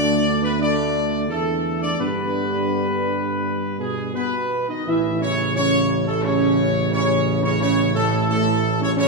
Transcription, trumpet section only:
Already playing: D5
0.43 B4
0.60 D5
1.29 A4
1.82 D5
2.00 B4
3.79 G#4
4.15 B4
4.69 D#5
4.87 E5
5.22 C#5
5.55 C#5
6.07 A4
6.23 C#5
6.92 C#5
7.44 C#5
7.61 C#5
7.95 A4
8.30 A4
8.82 C#5
8.98 C#5

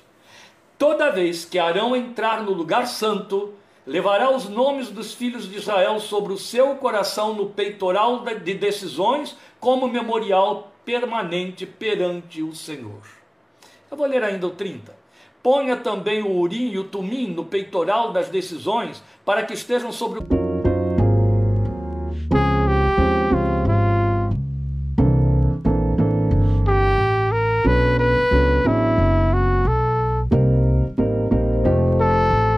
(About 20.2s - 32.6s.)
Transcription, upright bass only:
20.31 F2
20.65 F#2
20.98 G#1
21.65 D#2
22.31 C#2
22.86 muted upright bass stroke
22.98 D#2
23.31 C#2
23.65 G#1
24.31 C#2
24.98 C2
25.53 muted upright bass stroke
25.65 A#1
25.98 A1
26.31 G1
26.98 A1
27.64 B1
28.20 muted upright bass stroke
28.31 C#2
28.65 A1
28.98 F#1
29.65 B1
30.32 C2
30.87 muted upright bass stroke
30.98 A1
31.31 A#1
31.65 F1
32.31 A1

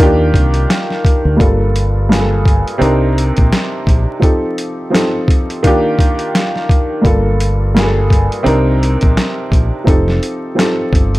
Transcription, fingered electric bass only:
0.00 D#2
0.34 C2
1.25 D2
1.40 G1
2.81 C2
3.38 A#1
3.87 A#1
7.05 G1
8.46 C2
9.03 A#1
9.52 A#1
9.87 F1
10.93 G1

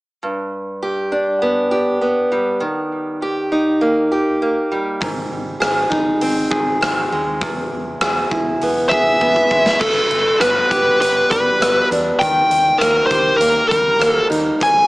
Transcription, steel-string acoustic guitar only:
0.23 G2
0.82 G4
1.12 D4
1.42 B3
1.71 G4
2.01 B3
2.32 G3
2.60 D#3
3.22 G4
3.52 D#4
3.81 A#3
4.12 G4
4.42 A#3
4.72 G3
5.01 G#2
5.60 G#4
5.90 D#4
6.22 C4
6.51 G#4
6.81 C4
7.12 G#3
7.42 E2
8.01 G#4
8.32 E4
8.63 B3
8.93 G#4
9.21 B3
9.51 G#3
9.80 G2
10.41 B3
10.71 G4
11.00 B3
11.30 G3
11.61 B3
11.91 D4
12.21 D#3
12.81 A#3
13.12 G4
13.40 A#3
13.71 G3
13.99 A#3
14.30 D#4
14.60 G#2

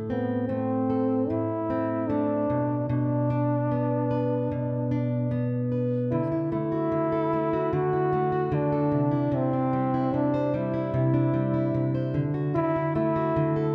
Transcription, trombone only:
0.10 B3
0.48 C4
1.29 E4
2.09 D4
2.90 D4
6.11 E4
6.53 E4
7.74 F#4
8.54 D4
9.36 C4
10.15 D4
10.57 E4
12.55 E4
12.96 E4

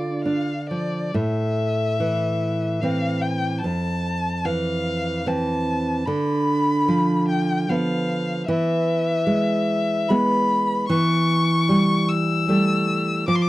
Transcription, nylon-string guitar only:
Already playing: D3 F4
0.25 D4
0.71 F3
1.14 A2
2.00 E3
2.83 E3 C4
3.64 F2
4.45 E3
5.26 E3 C4
6.07 D3
6.88 F3
7.69 F3 B3
8.48 E3
9.27 G#3
10.10 G#3 B3
10.89 E3
11.69 G3
12.49 G3 A3
13.28 F3

